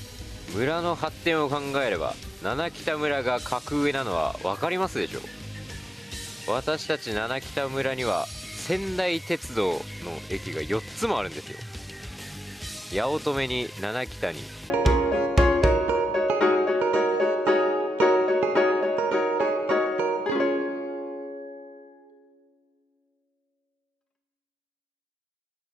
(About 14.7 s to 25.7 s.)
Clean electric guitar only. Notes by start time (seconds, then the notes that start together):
14.74 A#4
14.85 A#4
15.12 G#4
15.38 C#5
15.64 A#4
15.89 A#4
16.30 G#4
16.41 G#4
16.82 A#4
16.94 A#4
17.20 G#4
17.47 G#4
18.00 A#4
18.43 G#4
18.55 G#4
18.98 A#4
19.12 A#4
19.40 G#4
19.69 C#5
19.99 A#4
20.30 G#4